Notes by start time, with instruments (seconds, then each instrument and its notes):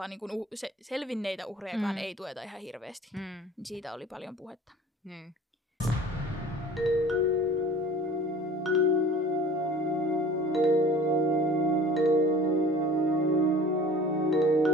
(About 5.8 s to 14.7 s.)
5.82 fm bass D#1, cabasa
5.91 ambient pad D#4, analog synth pad D#4 F#4 F5, crash, impact
6.03 ambient pad G#4
6.42 ambient pad C#5
6.56 ambient pad F#4
6.77 marimba A#4
6.86 marimba A#4
7.10 marimba F#4
8.66 marimba F#4
8.75 marimba F#4
10.34 ambient pad D#5
10.55 marimba A#4
10.64 marimba A#4
11.97 marimba A#4
12.06 marimba A#4
13.47 analog synth pad F#5
14.12 ambient pad F#5
14.33 marimba A#4
14.42 marimba A#4
14.65 marimba F#4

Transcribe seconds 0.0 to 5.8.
vaan niin kuin, uh, se, selvinneitä uhrejakaan Mm. ei tueta ihan hirveästi. Mm. Niin siitä oli paljon puhetta. Niin.